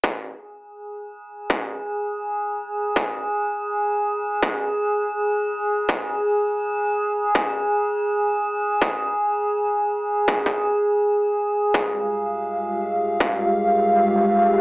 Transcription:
0.03 11.75 G#4 medium
0.03 kick loud
1.50 kick loud
2.96 kick loud
4.43 kick loud
5.89 kick loud
7.35 kick loud
8.82 kick loud
10.28 kick loud
10.46 kick medium
11.74 14.61 G#3 medium
11.74 14.61 G4 medium
11.74 14.61 F5 medium
11.74 kick loud
13.20 kick loud

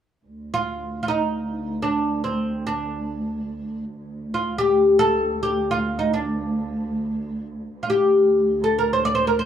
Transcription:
0.26 3.99 D2 medium
0.54 1.02 F4 medium
1.03 1.08 F4 medium
1.08 1.82 D#4 medium
1.82 2.24 D4 medium
2.24 2.66 C4 medium
2.67 3.84 D4 medium
4.00 7.73 D2 medium
4.34 4.58 F4 medium
4.58 4.99 G4 medium
4.99 5.42 A4 medium
5.43 5.71 G4 medium
5.71 6.00 F4 medium
5.99 6.13 D#4 medium
6.14 7.46 D4 medium
7.74 9.45 D2 medium
7.83 7.89 F4 medium
7.90 8.66 G4 medium
8.64 8.81 A4 medium
8.79 8.93 A#4 medium
8.93 9.05 C5 medium
9.05 9.14 D5 medium
9.15 9.27 C5 medium
9.27 9.39 A#4 medium
9.39 9.45 C5 medium

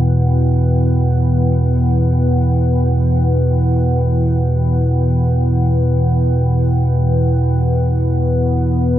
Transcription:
0.00 8.98 E2 medium
0.00 8.98 B2 medium
0.00 8.98 E4 medium
0.00 8.98 B4 medium
0.00 8.98 F#5 medium
0.00 7.79 G5 medium
7.81 8.98 E3 medium
8.01 8.98 B3 medium
8.87 8.98 F#4 medium

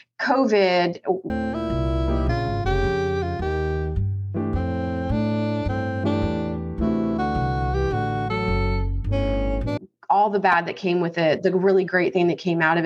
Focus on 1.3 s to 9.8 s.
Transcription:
1.30 1.68 D2 medium
1.30 1.52 A2 medium
1.30 1.56 C4 medium
1.51 2.26 A#2 medium
1.51 2.28 E4 medium
1.70 2.25 C2 medium
2.08 2.25 F3 medium
2.08 2.25 A#3 medium
2.08 2.25 D#4 medium
2.08 2.25 G4 medium
2.26 2.45 A#1 medium
2.26 2.62 C#3 medium
2.26 2.63 F4 medium
2.45 2.64 G#1 medium
2.64 2.82 F1 medium
2.64 3.22 C#3 medium
2.64 3.24 G4 loud
2.83 3.38 F2 medium
3.22 3.39 C#3 medium
3.22 3.40 F4 medium
3.39 3.94 D#2 medium
3.39 3.92 D#3 medium
3.39 3.93 G4 medium
3.96 4.51 G2 medium
4.34 4.51 E3 medium
4.34 4.52 A3 medium
4.34 4.52 D4 medium
4.34 4.52 G4 medium
4.53 5.08 F2 medium
4.53 5.10 A2 medium
4.53 5.13 C4 medium
5.09 5.64 A2 medium
5.09 5.66 A2 medium
5.09 5.67 D4 loud
5.65 6.20 G2 medium
5.65 6.02 A2 medium
5.65 6.03 C4 medium
6.03 6.57 A2 medium
6.03 6.75 E3 medium
6.03 6.76 A3 medium
6.03 6.76 D4 medium
6.03 6.57 D4 medium
6.03 6.76 G4 medium
6.22 6.77 E2 medium
6.78 7.33 D2 medium
6.78 7.15 C3 medium
6.78 8.38 E3 medium
6.78 8.38 A3 medium
6.78 8.39 D4 medium
6.78 7.15 E4 medium
6.82 8.39 F#4 medium
7.17 7.74 D3 medium
7.17 7.76 F#4 medium
7.35 7.90 C2 medium
7.73 7.93 E3 medium
7.73 7.94 G4 medium
7.91 8.46 A1 medium
7.91 8.28 D3 medium
7.91 8.30 F#4 medium
8.29 8.82 F#3 medium
8.29 8.83 A4 medium
8.48 9.03 F#1 medium
9.04 9.60 G1 medium
9.04 9.59 A2 medium
9.11 9.61 C#4 medium
9.61 9.78 A1 medium
9.61 9.78 B2 medium
9.67 9.78 D4 medium

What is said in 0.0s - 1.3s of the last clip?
COVID